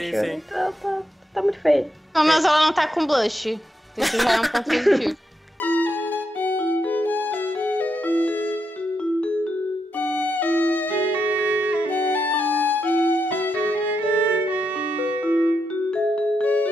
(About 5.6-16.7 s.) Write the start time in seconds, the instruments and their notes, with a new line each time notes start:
5.63 vibraphone E4, violin A#5
5.86 vibraphone G#4, celesta G#4, violin G#5
6.11 violin G#5
6.35 vibraphone F#4, violin F#5
6.59 vibraphone E4
6.83 vibraphone G#4, violin B4
7.07 violin G#5
7.32 vibraphone F#4, violin E5
7.55 vibraphone G#4, violin F#5
7.80 celesta B4, violin D#5
8.04 vibraphone E4, violin E5
8.28 vibraphone G#4
8.76 vibraphone F#4
9.00 vibraphone E4
9.23 vibraphone G#4
9.47 vibraphone F#4
9.94 vibraphone D4, violin F#5
10.42 vibraphone E4, violin D#5
10.90 vibraphone F#4, cello G#4
11.14 cello F#4, vibraphone G#4
11.39 vibraphone G#4
11.63 vibraphone G#4
11.74 cello E4
11.85 cello D4, vibraphone F#4
11.90 violin F#5
12.15 violin A5
12.34 vibraphone D4
12.39 violin G#5
12.83 vibraphone E4, violin F#5
13.31 cello E4, vibraphone F#4, violin E5
13.54 cello F#4, vibraphone G#4, violin D#5
13.78 cello G#4, vibraphone G#4
14.02 vibraphone G#4, cello A4, celesta D5
14.27 vibraphone F#4
14.51 cello F#4
14.75 vibraphone D4
14.99 celesta B4
15.23 vibraphone E4
15.70 vibraphone F#4
15.93 vibraphone G#4, celesta E5
16.18 vibraphone G#4
16.41 vibraphone G#4, violin C#5
16.66 vibraphone F#4, violin D5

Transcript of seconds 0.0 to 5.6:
Sim, sim. Tá, tá, tá muito feio. Não, mas ela não tá com blush. Isso já é um ponto positivo.